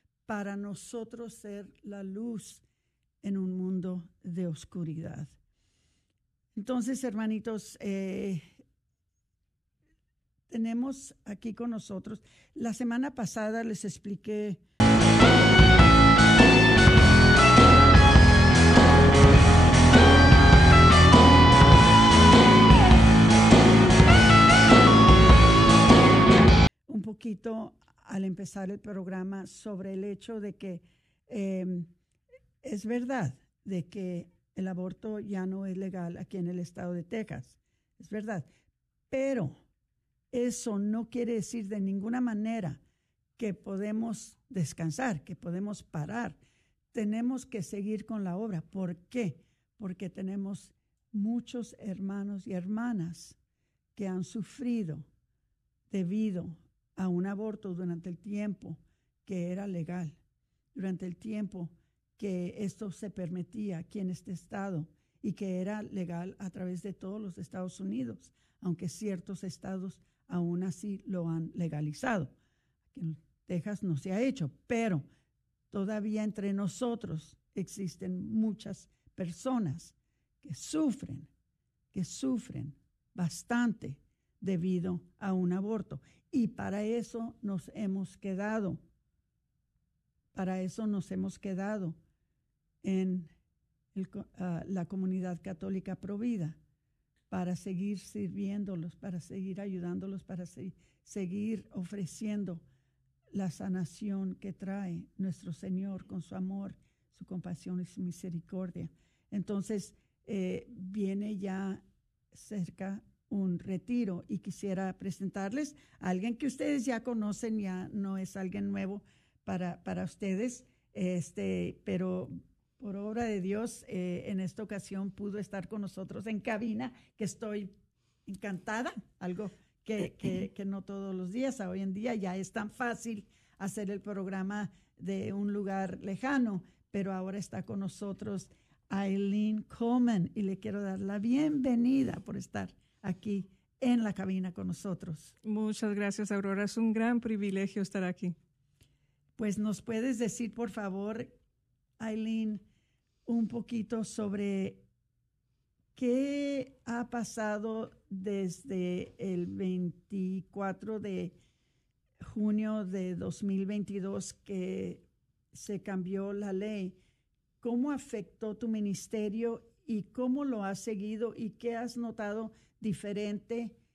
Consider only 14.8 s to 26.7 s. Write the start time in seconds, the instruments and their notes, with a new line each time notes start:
Already playing: fingered electric bass A1, overdriven electric guitar A2 E3
14.99 fingered electric bass A1, overdriven electric guitar A2 E3, open hi-hat
15.19 fingered electric bass A1, overdriven electric guitar A2 F#3, lead electric guitar F#5, snare, open hi-hat
15.58 fingered electric bass A1, overdriven electric guitar A2 F#3, kick, open hi-hat
15.78 fingered electric bass A1, overdriven electric guitar A2 E3, lead electric guitar E5, kick, open hi-hat
16.16 fingered electric bass A1, overdriven electric guitar A2 E3, lead electric guitar F#5, open hi-hat
16.36 fingered electric bass A1, overdriven electric guitar A2 F#3, lead electric guitar A5, snare, open hi-hat
16.74 fingered electric bass F#1, overdriven electric guitar A2 F#3, lead electric guitar F#5, open hi-hat
16.87 kick
16.95 fingered electric bass E1, overdriven electric guitar E2 B2, kick, open hi-hat
17.34 fingered electric bass B1, overdriven electric guitar E2 B2, open hi-hat
17.39 lead electric guitar E5
17.55 fingered electric bass E1, overdriven electric guitar E2 C#3, snare, open hi-hat
17.93 overdriven electric guitar E2 C#3, lead electric guitar G#5, kick, open hi-hat
18.13 fingered electric bass E1, overdriven electric guitar E2 B2, kick, open hi-hat
18.51 overdriven electric guitar E2 B2, fingered electric bass E2, open hi-hat
18.72 fingered electric bass E1, overdriven electric guitar E2 C#3, open hi-hat
18.77 snare
19.12 fingered electric bass E1, overdriven electric guitar E2 C#3, open hi-hat
19.24 kick, snare
19.33 fingered electric bass E1, overdriven electric guitar E2 B2, kick, open hi-hat
19.72 fingered electric bass E1, overdriven electric guitar E2 B2, open hi-hat
19.92 fingered electric bass E1, overdriven electric guitar E2 C#3, lead electric guitar G5, snare, open hi-hat
20.30 fingered electric bass E1, overdriven electric guitar E2 C#3, kick, open hi-hat
20.52 fingered electric bass E1, overdriven electric guitar E2 B2, kick, open hi-hat
20.73 lead electric guitar E5
20.90 fingered electric bass E1, overdriven electric guitar E2 B2, lead electric guitar D5, open hi-hat
21.11 fingered electric bass E1, overdriven electric guitar E2 C#3, lead electric guitar B4, snare, open hi-hat
21.50 fingered electric bass B1, overdriven electric guitar E2 C#3, open hi-hat
21.61 kick
21.71 fingered electric bass A1, overdriven electric guitar A2 E3, kick, open hi-hat
22.10 fingered electric bass E2, overdriven electric guitar A2 E3, open hi-hat
22.30 fingered electric bass A1, overdriven electric guitar A2 F#3, snare, open hi-hat
22.69 overdriven electric guitar A2 F#3, kick, open hi-hat
22.89 fingered electric bass A1, overdriven electric guitar A2 E3, kick, open hi-hat
23.28 overdriven electric guitar A2 E3, fingered electric bass A2, open hi-hat
23.50 fingered electric bass A1, overdriven electric guitar A2 F#3, snare, open hi-hat
23.89 fingered electric bass A1, overdriven electric guitar A2 F#3, open hi-hat
24.00 kick
24.08 fingered electric bass A1, overdriven electric guitar A2 E3, lead electric guitar F#5, kick, open hi-hat
24.30 lead electric guitar E5
24.48 fingered electric bass A1, overdriven electric guitar A2 E3, lead electric guitar F#5, open hi-hat
24.68 fingered electric bass A1, overdriven electric guitar A2 F#3, lead electric guitar E5, snare, open hi-hat
24.87 lead electric guitar C#5
25.07 fingered electric bass A1, overdriven electric guitar A2 F#3, kick, open hi-hat
25.28 fingered electric bass A1, overdriven electric guitar A2 E3, kick, open hi-hat
25.67 fingered electric bass A1, overdriven electric guitar A2 E3, open hi-hat
25.88 fingered electric bass A1, overdriven electric guitar A2 F#3, snare, open hi-hat
26.26 fingered electric bass A1, overdriven electric guitar A2 F#3, snare
26.37 floor tom
26.48 fingered electric bass A1, overdriven electric guitar A2 E3, kick, crash